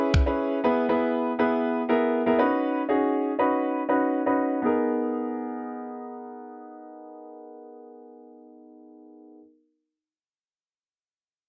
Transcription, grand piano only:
Already playing: C#4 E4 G#4 B4
0.26 C#4 E4 G#4 B4
0.64 B3 E4 G#4 B4
0.89 B3 E4 G#4 B4
1.39 B3 E4 G#4 B4
1.89 B3 E4 G#4 A#4
2.26 B3 E4 G#4 A#4
2.39 C#4 D#4 F#4 B4
2.89 C#4 D#4 F#4 G#4
3.39 C#4 D#4 F#4 B4
3.89 C#4 D#4 F#4 B4
4.26 C#4 D#4 F#4 B4
4.62 B3 D#4 G#4 A#4

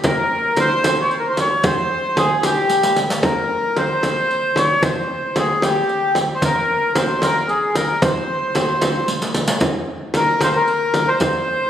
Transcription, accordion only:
0.05 A#4
0.60 C5
1.01 C#5
1.10 C5
1.19 A#4
1.29 C5
1.40 C#5
1.65 C5
2.18 G#4
2.44 G4
3.24 A#4
3.77 C5
4.57 C#5
4.84 C5
5.38 G#4
5.63 G4
6.35 C5
6.44 A#4
6.97 C5
7.23 A#4
7.49 G#4
7.76 A#4
8.03 C5
10.16 A#4
10.43 C5
10.55 A#4
11.08 C5

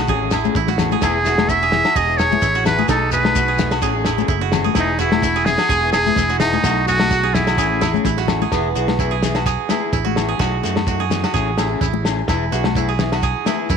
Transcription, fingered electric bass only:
0.09 A1
0.55 A1
1.02 E1
1.95 E1
2.42 A1
2.88 B1
3.82 A1
4.28 F#1
4.75 E1
5.69 E1
6.16 E1
6.64 B1
7.58 A1
8.05 A1
8.52 E1
8.76 B1
9.93 A1
10.39 B1
10.65 F#2
11.34 A1
11.81 A1
12.28 E1
12.52 B1
13.70 F#2

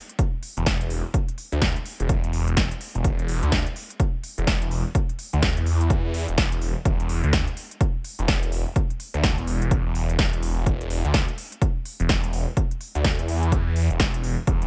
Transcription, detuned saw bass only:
0.57 E1
1.52 D2
2.00 E1
2.24 E1
2.95 E1
3.04 E1
3.19 E1
3.43 D2
4.38 E1
5.33 D2
5.57 E2
6.05 E2
6.28 E1
6.62 E1
6.85 E1
7.00 E1
7.24 D2
8.19 E1
9.14 D2
9.38 E1
9.86 E1
10.33 E1
10.66 E1
10.81 E1
11.05 D2
12.00 E1
12.95 D2
13.19 E2
13.67 E2
13.90 E1
14.23 E1
14.47 E1
14.62 E1

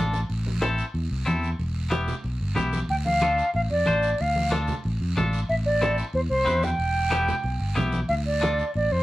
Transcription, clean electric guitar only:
Already playing: D4 F4 A4
0.61 C4 E4 A4
1.26 C4 E4 A4
1.90 B3 E4 G4
2.56 B3 E4 G4
3.22 D4 F4 A4
3.86 D4 F4 C5
4.51 D4 F4 A4
5.17 D4 F4 A4
5.81 C4 E4 A4
6.45 C4 E4 B4
7.10 B3 E4 G4
7.76 B3 E4 G4
8.41 D4 F4 A4

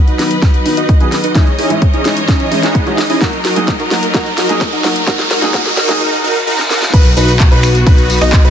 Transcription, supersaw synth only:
0.07 D#4 F#4 B4
0.42 D#4 F#4 B4
0.77 D#4 F#4 D#5
1.00 D#4 F#4 B4
1.24 D#4 F#4 B4
1.35 C#4 D#4 E4 G#4 D#5
1.59 C#4 D#4 E4 G#4 D#5
1.93 C#4 D#4 E4 G#4 D#5
2.28 C#4 D#4 E4 G#4 D#5
2.63 C#4 D#4 E4 G#4 F#5
2.87 C#4 D#4 E4 G#4 D#5
3.10 C#4 D#4 E4 G#4 D#5
3.21 D#4 F#4 A#4
3.45 D#4 F#4 A#4
3.80 D#4 F#4 A#4
4.15 D#4 F#4 A#4
4.38 D#4 F#4 A#4
4.73 D#4 F#4 A#4
5.07 D#4 F#4 A#4
5.31 D#4 F#4 A#4
5.54 D#4 F#4 A#4
5.77 D#4 F#4 A#4
6.00 D#4 F#4 A#4
6.24 D#4 F#4 A#4
6.47 D#4 F#4 A#4
6.70 D#4 F#4 A#4
6.94 D#4 F#4 B4
7.17 D#4 F#4 B4
7.52 D#4 F#4 B4
7.87 D#4 F#4 B4
8.21 D#4 F#4 D#5
8.45 D#4 F#4 B4

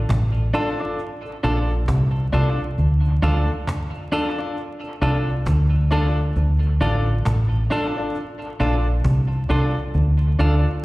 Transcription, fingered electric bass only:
0.09 A1
1.44 A#1
1.88 C2
2.33 C2
2.78 D2
3.23 D2
5.02 C2
5.46 D2
6.36 D2
6.81 A1
7.25 A1
8.60 A#1
9.05 C2
9.50 C2
9.95 D2
10.39 D2

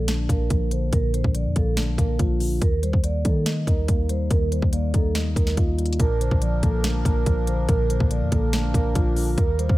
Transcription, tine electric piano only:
Already playing: A#2 D3 F3 A#3
0.08 D4
0.29 A#3
0.51 F3
0.72 D3
0.93 A#2
1.14 D3
1.35 F3
1.56 A#3
1.78 D4
1.98 A#3
2.19 F3
2.40 D3
2.62 D#3
2.83 G3
3.04 A#3
3.25 D#4
3.46 D#5
3.67 D#4
3.88 A#3
4.10 G3
4.30 D#3
4.52 G3
4.73 A#3
4.94 D#4
5.15 D#5
5.36 D#4
5.57 A#3
5.79 G3
6.00 A#2
6.21 D3
6.42 F3
6.63 A#3
6.84 D4
7.05 A#3
7.27 F3
7.48 D3
7.69 A#2
7.90 D3
8.11 F3
8.32 A#3
8.54 D4
8.74 A#3
8.95 F3
9.16 D3
9.38 D#3
9.59 G3

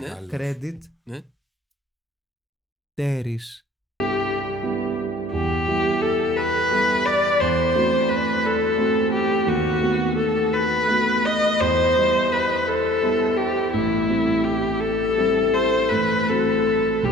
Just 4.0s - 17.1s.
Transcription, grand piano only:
Already playing: G2 G3 B3 E4
4.62 G3 B3 E4
5.33 E2
5.67 G3 B3 E4
6.70 G3 B3 E4
7.40 E2
7.75 A3 C4 F#4
8.78 A3 C4 F#4
9.46 D#2
9.80 A3 B3 F#4
10.88 A3 B3 F#4
11.60 E2
11.96 G3 B3 E4
13.02 G3 B3 E4
13.73 A1
14.09 G3 C4 E4
15.17 G3 C4 E4
15.91 A1
16.28 F#3 C4 F#4
17.03 B1

